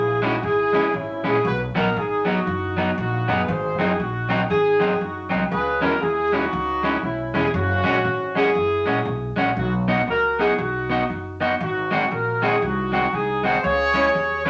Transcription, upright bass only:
Already playing: A#1
0.43 G#1
0.74 C#2
0.94 G#1
1.25 A#1
1.45 B1
1.77 A#1
1.96 G#1
2.47 F#1
2.98 A#1
3.29 F#1
3.48 G#1
3.80 F#1
4.00 A#1
4.50 G#1
5.01 F#1
5.32 C2
5.52 C#2
5.83 E2
6.02 D#2
6.53 C#2
7.03 B1
7.35 E1
7.54 F#1
7.85 A#1
8.05 G#1
8.55 F#1
8.86 A#1
9.05 B1
9.37 A#1
9.57 B1
10.07 C#2
10.58 B1
11.10 F#1
11.61 G#1
12.11 A#1
12.62 C2
13.13 C2
13.64 C#2
14.15 D#2

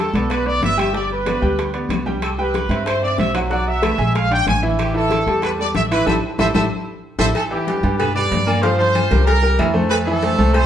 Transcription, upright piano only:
0.14 B3 B4 D5
0.30 B3 B4 D5
0.46 B3 B4 D5
0.77 G3 G4 G5
0.93 G3 G4 G5
1.26 B3 B4 D5
1.42 G3 G4 G5
1.74 B3 B4 D5
2.06 G3 G4 G5
2.38 G3 G4 G5
2.70 C4 C5 E5
2.86 C4 C5 E5
3.03 C4 C5 E5
3.34 F#3 F#4 F#5
3.50 F#3 F#4 F#5
3.82 A3 A4 B4
3.98 G#3 G#4 G#5
4.31 D4 D5 F5
4.62 E3 E4 E5
4.94 E3 E4 E5
5.27 G3 G4 A4
5.43 G3 G4 A4
5.59 G3 G4 A4
5.91 E3 E4 E5
6.06 E4 G4 A4
6.39 E4 G4 A4
6.55 E4 G4 A4
7.19 E4 G4 A4
7.50 E3 E4 E5
7.67 G3 G4 B4
7.83 G3 G4 B4
8.15 G3 G4 B4
8.46 A#3 A#4 D5
8.62 F3 F4 F5
8.78 F3 F4 F5
9.11 G3 G4 A#4
9.42 G3 G4 A#4
9.59 E3 E4 E5
9.74 A3 A4 C5
10.07 E3 E4 E5
10.23 A3 A4 C5
10.39 A3 A4 C5

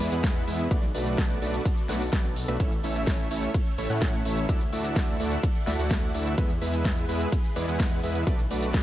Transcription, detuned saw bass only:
0.00 E2
0.12 E2
0.47 E2
0.71 B1
0.95 B1
1.42 B1
1.89 B1
2.48 B1
2.84 A1
3.31 A1
3.78 A1
3.90 A2
4.25 A1
4.49 D2
4.73 D2
5.20 D2
5.67 D2
5.79 D2
6.14 D2
6.62 E2
7.09 E2
7.56 E2
7.68 E2
8.03 E2
8.27 B1
8.51 B1

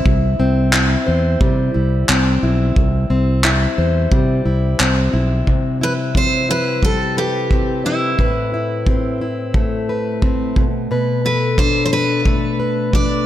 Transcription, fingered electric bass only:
0.06 C2
0.39 C2
1.08 E2
1.41 C3
1.75 C2
2.09 C2
2.43 B1
2.76 C2
3.10 C2
3.78 E2
4.12 C3
4.45 C2
4.80 C2
5.13 B1

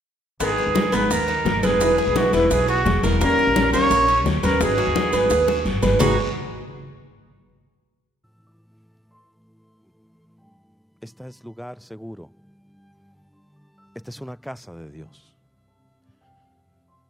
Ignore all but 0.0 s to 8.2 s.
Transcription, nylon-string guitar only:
0.40 D#3 G#3 B3 D#4 A#4
0.75 G#3 B3 D#4 A#4
0.92 G#3 B3 D#4 A#4
1.10 muted nylon-string guitar stroke
1.63 G#3 B3 D#4 A#4
1.80 B2 E3 G#3 B3 E4
2.15 E3 G#3 B3 E4
2.33 E3 G#3 B3 E4
2.51 muted nylon-string guitar stroke
3.04 E3 G#3 B3 E4
3.21 D#3 G3 C#4 G4
3.55 D#3 G3 C#4 G4
3.73 G3 C#4 G4
3.91 muted nylon-string guitar stroke
4.43 G3 C#4 G4
4.61 D#3 F#3 B3 D#4 G#4
4.95 F#3 B3 D#4 G#4
5.13 F#3 B3 D#4 G#4
5.31 muted nylon-string guitar stroke
5.82 F#3 B3 D#4 G#4
6.00 G#2 D#3 F#3 B3 D#4 G#4

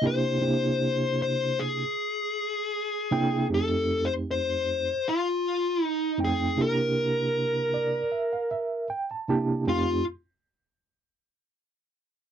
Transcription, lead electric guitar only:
0.07 C5
1.22 C5
1.60 G#4
3.54 A4
4.05 C5
4.31 C5
5.09 F4
5.84 D#4
6.25 G#4
6.62 A#4
9.69 F4

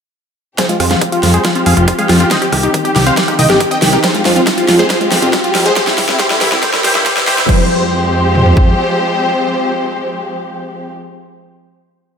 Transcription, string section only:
0.58 F3 G#3 C4 G4
2.31 D#3 G3
4.03 F3 G#3 G4
5.76 E3 G3 C4
7.49 F3 G#3 C4 G4

